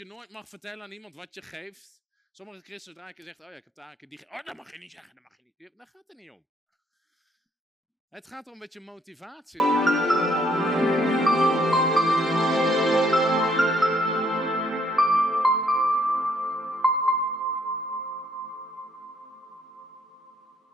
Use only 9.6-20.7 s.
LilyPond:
<<
  \new Staff \with { instrumentName = "Synth bell" } { \time 4/4 \key a \minor \tempo 4 = 129 r8 f'''8 e'''2~ e'''8 d'''8 | r8 c'''8 d'''2~ d'''8 e'''8 | r8 f'''8 e'''2~ e'''8 d'''8 | r8 c'''8 d'''2~ d'''8 c'''8 |
c'''2. r4 | r1 | }
  \new Staff \with { instrumentName = "Ambient pad" } { \time 4/4 \key a \minor << { <e a c' c''>1~ | <e a c' c''>1 | r1 | r1 |
r1 | r1 | } \\ { g'1 | a'1 | r1 | r1 |
r1 | r1 | } >> }
>>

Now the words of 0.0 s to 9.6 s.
nooit mag vertellen aan iemand wat je geeft. Sommige christenen draaien zeggen, oh ja, ik heb taken die... Oh, dat mag je niet zeggen, dat mag je niet. Daar gaat het niet om. Het gaat om wat je motivatie